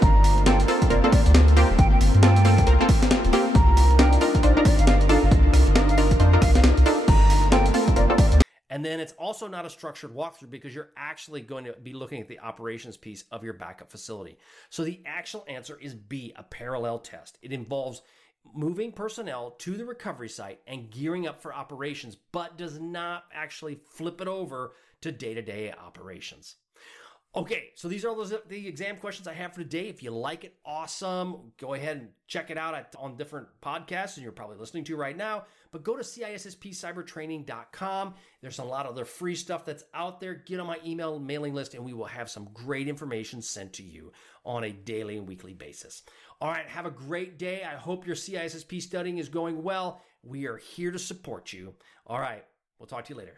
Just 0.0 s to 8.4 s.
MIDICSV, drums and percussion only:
0, 0, Header, 1, 2, 480
1, 0, Start_track
1, 0, Key_signature, -2, "minor"
1, 0, Tempo, 441176
1, 23, Time_signature, 4, 2, 24, 8
1, 9162, End_track
2, 0, Start_track
2, 0, Title_t, "Drums"
2, 22, Note_on_c, 9, 36, 118
2, 24, Note_on_c, 9, 42, 65
2, 131, Note_off_c, 9, 36, 0
2, 132, Note_off_c, 9, 42, 0
2, 263, Note_on_c, 9, 46, 105
2, 372, Note_off_c, 9, 46, 0
2, 412, Note_on_c, 9, 42, 37
2, 504, Note_on_c, 9, 38, 115
2, 520, Note_off_c, 9, 42, 0
2, 612, Note_off_c, 9, 38, 0
2, 651, Note_on_c, 9, 42, 65
2, 743, Note_on_c, 9, 46, 102
2, 759, Note_off_c, 9, 42, 0
2, 852, Note_off_c, 9, 46, 0
2, 891, Note_on_c, 9, 36, 63
2, 891, Note_on_c, 9, 42, 70
2, 984, Note_off_c, 9, 42, 0
2, 984, Note_on_c, 9, 42, 69
2, 1000, Note_off_c, 9, 36, 0
2, 1093, Note_off_c, 9, 42, 0
2, 1223, Note_on_c, 9, 36, 105
2, 1223, Note_on_c, 9, 46, 99
2, 1332, Note_off_c, 9, 36, 0
2, 1332, Note_off_c, 9, 46, 0
2, 1372, Note_on_c, 9, 42, 68
2, 1464, Note_on_c, 9, 38, 122
2, 1480, Note_off_c, 9, 42, 0
2, 1573, Note_off_c, 9, 38, 0
2, 1612, Note_on_c, 9, 42, 55
2, 1705, Note_on_c, 9, 46, 103
2, 1721, Note_off_c, 9, 42, 0
2, 1814, Note_off_c, 9, 46, 0
2, 1943, Note_on_c, 9, 36, 115
2, 1944, Note_on_c, 9, 42, 68
2, 2052, Note_off_c, 9, 36, 0
2, 2053, Note_off_c, 9, 42, 0
2, 2185, Note_on_c, 9, 46, 105
2, 2293, Note_off_c, 9, 46, 0
2, 2334, Note_on_c, 9, 42, 39
2, 2424, Note_on_c, 9, 38, 114
2, 2443, Note_off_c, 9, 42, 0
2, 2533, Note_off_c, 9, 38, 0
2, 2572, Note_on_c, 9, 42, 69
2, 2664, Note_on_c, 9, 46, 106
2, 2681, Note_off_c, 9, 42, 0
2, 2773, Note_off_c, 9, 46, 0
2, 2811, Note_on_c, 9, 36, 61
2, 2811, Note_on_c, 9, 42, 71
2, 2902, Note_off_c, 9, 42, 0
2, 2902, Note_on_c, 9, 42, 73
2, 2919, Note_off_c, 9, 36, 0
2, 3011, Note_off_c, 9, 42, 0
2, 3142, Note_on_c, 9, 36, 102
2, 3142, Note_on_c, 9, 46, 102
2, 3250, Note_off_c, 9, 46, 0
2, 3251, Note_off_c, 9, 36, 0
2, 3292, Note_on_c, 9, 38, 61
2, 3292, Note_on_c, 9, 42, 73
2, 3383, Note_off_c, 9, 38, 0
2, 3383, Note_on_c, 9, 38, 115
2, 3400, Note_off_c, 9, 42, 0
2, 3491, Note_off_c, 9, 38, 0
2, 3531, Note_on_c, 9, 42, 54
2, 3622, Note_on_c, 9, 46, 101
2, 3640, Note_off_c, 9, 42, 0
2, 3731, Note_off_c, 9, 46, 0
2, 3862, Note_on_c, 9, 36, 115
2, 3862, Note_on_c, 9, 42, 69
2, 3971, Note_off_c, 9, 36, 0
2, 3971, Note_off_c, 9, 42, 0
2, 4102, Note_on_c, 9, 46, 112
2, 4211, Note_off_c, 9, 46, 0
2, 4250, Note_on_c, 9, 42, 41
2, 4342, Note_on_c, 9, 38, 114
2, 4359, Note_off_c, 9, 42, 0
2, 4450, Note_off_c, 9, 38, 0
2, 4489, Note_on_c, 9, 42, 71
2, 4581, Note_on_c, 9, 46, 116
2, 4598, Note_off_c, 9, 42, 0
2, 4690, Note_off_c, 9, 46, 0
2, 4730, Note_on_c, 9, 36, 58
2, 4731, Note_on_c, 9, 42, 69
2, 4822, Note_off_c, 9, 42, 0
2, 4822, Note_on_c, 9, 42, 72
2, 4839, Note_off_c, 9, 36, 0
2, 4931, Note_off_c, 9, 42, 0
2, 5061, Note_on_c, 9, 46, 109
2, 5062, Note_on_c, 9, 36, 101
2, 5170, Note_off_c, 9, 46, 0
2, 5171, Note_off_c, 9, 36, 0
2, 5210, Note_on_c, 9, 42, 71
2, 5302, Note_on_c, 9, 38, 115
2, 5319, Note_off_c, 9, 42, 0
2, 5411, Note_off_c, 9, 38, 0
2, 5450, Note_on_c, 9, 42, 53
2, 5542, Note_on_c, 9, 46, 109
2, 5559, Note_off_c, 9, 42, 0
2, 5650, Note_off_c, 9, 46, 0
2, 5782, Note_on_c, 9, 36, 110
2, 5782, Note_on_c, 9, 42, 69
2, 5891, Note_off_c, 9, 36, 0
2, 5891, Note_off_c, 9, 42, 0
2, 6022, Note_on_c, 9, 37, 53
2, 6022, Note_on_c, 9, 46, 111
2, 6131, Note_off_c, 9, 37, 0
2, 6131, Note_off_c, 9, 46, 0
2, 6171, Note_on_c, 9, 42, 40
2, 6262, Note_on_c, 9, 38, 116
2, 6280, Note_off_c, 9, 42, 0
2, 6371, Note_off_c, 9, 38, 0
2, 6410, Note_on_c, 9, 42, 68
2, 6503, Note_on_c, 9, 46, 114
2, 6518, Note_off_c, 9, 42, 0
2, 6612, Note_off_c, 9, 46, 0
2, 6649, Note_on_c, 9, 42, 71
2, 6650, Note_on_c, 9, 36, 60
2, 6742, Note_off_c, 9, 42, 0
2, 6742, Note_on_c, 9, 42, 71
2, 6759, Note_off_c, 9, 36, 0
2, 6851, Note_off_c, 9, 42, 0
2, 6983, Note_on_c, 9, 36, 103
2, 6983, Note_on_c, 9, 37, 54
2, 6983, Note_on_c, 9, 46, 114
2, 7091, Note_off_c, 9, 36, 0
2, 7092, Note_off_c, 9, 37, 0
2, 7092, Note_off_c, 9, 46, 0
2, 7130, Note_on_c, 9, 38, 60
2, 7130, Note_on_c, 9, 42, 71
2, 7221, Note_off_c, 9, 38, 0
2, 7221, Note_on_c, 9, 38, 119
2, 7239, Note_off_c, 9, 42, 0
2, 7329, Note_off_c, 9, 38, 0
2, 7370, Note_on_c, 9, 42, 55
2, 7462, Note_on_c, 9, 46, 113
2, 7479, Note_off_c, 9, 42, 0
2, 7571, Note_off_c, 9, 46, 0
2, 7703, Note_on_c, 9, 36, 118
2, 7703, Note_on_c, 9, 42, 65
2, 7703, Note_on_c, 9, 49, 76
2, 7812, Note_off_c, 9, 36, 0
2, 7812, Note_off_c, 9, 42, 0
2, 7812, Note_off_c, 9, 49, 0
2, 7942, Note_on_c, 9, 46, 112
2, 8051, Note_off_c, 9, 46, 0
2, 8091, Note_on_c, 9, 42, 38
2, 8182, Note_on_c, 9, 38, 120
2, 8200, Note_off_c, 9, 42, 0
2, 8290, Note_off_c, 9, 38, 0
2, 8330, Note_on_c, 9, 42, 68
2, 8422, Note_on_c, 9, 46, 113
2, 8439, Note_off_c, 9, 42, 0
2, 8531, Note_off_c, 9, 46, 0
2, 8570, Note_on_c, 9, 42, 66
2, 8571, Note_on_c, 9, 36, 64
2, 8664, Note_off_c, 9, 42, 0
2, 8664, Note_on_c, 9, 42, 70
2, 8680, Note_off_c, 9, 36, 0
2, 8772, Note_off_c, 9, 42, 0
2, 8903, Note_on_c, 9, 36, 108
2, 8903, Note_on_c, 9, 46, 105
2, 9011, Note_off_c, 9, 46, 0
2, 9012, Note_off_c, 9, 36, 0
2, 9051, Note_on_c, 9, 42, 70
2, 9160, Note_off_c, 9, 42, 0
2, 9162, End_track
0, 0, End_of_file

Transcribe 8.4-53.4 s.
And then it's also not a structured walkthrough because you're actually going to be looking at the operations piece of your backup facility. So the actual answer is B, a parallel test. It involves moving personnel to the recovery site and gearing up for operations, but does not actually flip it over to day to day operations. Okay, so these are those, the exam questions I have for today. If you like it, awesome. Go ahead and check it out at, on different podcasts, and you're probably listening to right now. But go to CISSPcybertraining.com. There's a lot of other free stuff that's out there. Get on my email mailing list, and we will have some great information sent to you on a daily and weekly basis. All right, have a great day. I hope your CISSP studying is going well. We are here to support you. All right, we'll talk to you later.